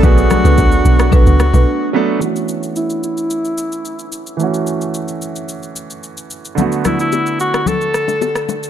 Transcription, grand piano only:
\new Staff \with { instrumentName = "Grand piano" } { \time 4/4 \key fis \minor \tempo 4 = 110 <fis a b d' gis'>4. r2 <fis a b d' a'>8 | <e a cis' fis'>1 | <e a cis' fis'>1 | <d a b fis'>1 | }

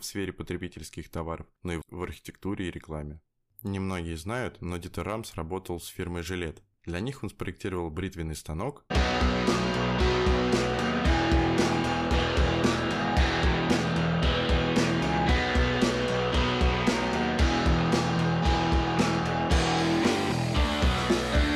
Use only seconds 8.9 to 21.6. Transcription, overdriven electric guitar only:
\new Staff \with { instrumentName = "Overdriven electric guitar" } { \clef bass \time 4/4 \key b \mixolydian \tempo 4 = 114 <b, fis b>2 <b, fis b>2 | <e, b, e>2 <e, b, e>2 | <e, b, e>2 <e, b, e>2 | <b, fis b>2 <b, fis b>2 |
<e, b, e>2 <e, b, e>2 | \key b \dorian <e, b, e>4 <g, d g>8 <e, b,>8 <d a d'>8 <b, fis b>4 <d a d'>8 | }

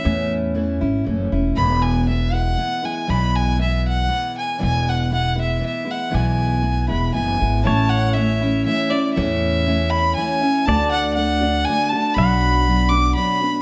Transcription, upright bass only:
\new Staff \with { instrumentName = "Upright bass" } { \clef bass \time 3/4 \key a \major \tempo 4 = 119 e,4. gis,,8 fis,,8 e,,8 | e,,2 r4 | b,,2 r4 | e,,2 r4 |
b,,4. e,,8 fis,,8 gis,,8 | a,,2 r4 | e,2 r4 | d,2 r4 |
b,,2 r4 | }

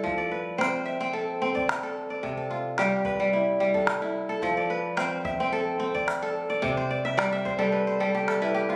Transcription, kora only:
<<
  \new Staff \with { instrumentName = "Kora" } { \time 4/4 \key f \lydian \tempo 4 = 109 << { r1 | r1 | r1 | d''16 c''16 d''16 e''16 d''16 e''16 c''16 a'16 b'16 c''16 a'16 g'16 a'16 b'16 g'16 f'16 | } \\ { a'16 d''16 b'8 c''8 e''8 a'8. d''8. r16 d''16~ | d''16 a'16 f'8 g'8 b'8 e'8. a'8. r16 a'16~ | a'16 d''16 b'8 c''8 e''8 a'8. d''8. r16 d''16~ | d''16 r2. r8. | } >> }
  \new Staff \with { instrumentName = "Kora" } { \time 4/4 \key f \lydian f8 r8 c'8 r16 c'8 r16 c'8 r16 a'8 r16 | c8 r8 g8 r16 g8 r16 g8 r16 e'8 r16 | f8 r8 c'8 r16 c'8 r16 c'8 r16 a'8 r16 | c8 r8 g8 r16 g8 r16 g8 r16 e'8 r16 | }
>>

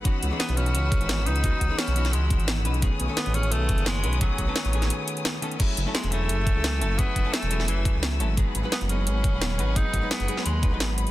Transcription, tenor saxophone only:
\new Staff \with { instrumentName = "Tenor saxophone" } { \time 4/4 \key fis \dorian \tempo 4 = 173 r4 b8 cis'2 dis'8~ | dis'4 cis'4 gis4 r4 | r4 b8 cis'8 a4 gis4 | fis2. r4 |
r4 gis8 a2~ a8 | b4 a4 e4 r4 | r4 b8 cis'2~ cis'8 | dis'4 b4 gis4 r4 | }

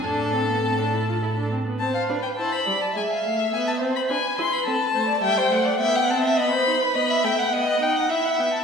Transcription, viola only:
\new Staff \with { instrumentName = "Viola" } { \time 3/4 \key a \minor \tempo 4 = 104 d'8 c'16 b16 c'16 d'16 e'16 f'16 e'16 d'16 c'16 b16 | c'8 d'8 e'8 g8 gis8 a8 | b8 c'8 d'8 e'8 c'8 a8 | g8 a8 b8 c'8 b8 dis'8 |
b8 a8 b8 dis'8 e'8 b8 | }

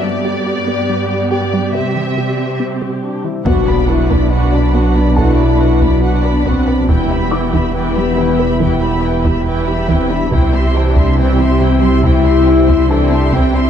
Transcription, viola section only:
\new Staff \with { instrumentName = "Viola section" } { \time 4/4 \key b \phrygian \tempo 4 = 70 << { g'2.~ g'8. r16 | fis'16 d'16 fis'16 d'16 fis'16 d'16 fis'16 d'16 fis'16 d'16 fis'16 d'16 fis'16 d'16 fis'16 d'16 | e'16 g'16 e'16 g'16 e'16 g'16 e'16 g'16 e'16 g'16 e'16 g'16 e'16 g'16 e'16 g'16 | e'16 g'16 e'16 g'16 e'16 g'16 e'16 g'16 e'16 g'16 e'16 g'16 e'16 g'16 e'16 g'16 | } \\ { b2 c'4.~ c'16 r16 | d'16 b16 d'16 b16 d'16 b16 d'16 b16 d'16 b16 d'16 b16 d'16 b16 d'16 b16 | e16 g16 e16 g16 e16 g16 e16 g16 e16 g16 e16 g16 e16 g16 e16 g16 | e16 g16 e16 g16 e16 g16 e16 g16 e16 g16 e16 g16 e16 g16 e16 g16 | } >> }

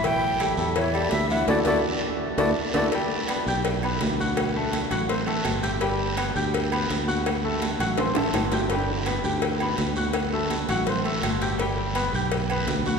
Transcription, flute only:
\new Staff \with { instrumentName = "Flute" } { \time 4/4 \key g \major \tempo 4 = 166 g''4. r8 cis''8 d''8 e''8 fis''8 | d''8 d''8 r4. d''8 r8 d''8 | r1 | r1 |
r1 | r1 | r1 | r1 |
r1 | }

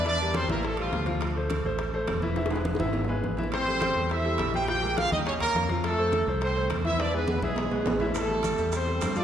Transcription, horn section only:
\new Staff \with { instrumentName = "Horn section" } { \time 4/4 \key e \phrygian \tempo 4 = 208 <d' d''>4 <c' c''>8 <bes bes'>8 <a a'>8 <f f'>4 r8 | r1 | r1 | <c' c''>2 <e' e''>4. <g' g''>8 |
<g' g''>4 <f' f''>8 <ees' ees''>8 <des' des''>8 <bes bes'>4 r8 | <a a'>4. r8 <c' c''>4 r8 <e' e''>8 | <d' d''>8 <b b'>4 <gis gis'>2 r8 | <a a'>2 <c' c''>4. <d' d''>8 | }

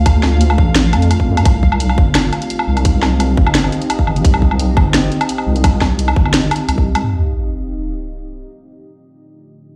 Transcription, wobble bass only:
\new Staff \with { instrumentName = "Wobble bass" } { \clef bass \time 4/4 \key d \phrygian \tempo 4 = 172 d,4. a,,4 f,4 f,8 | c,4. g,,4 r4 c,8~ | c,4. g,,4 r4 g,,8 | c,4. g,,4 r4 c,8~ |
c,4. g,,4 r8 c,4 | r1 | r1 | }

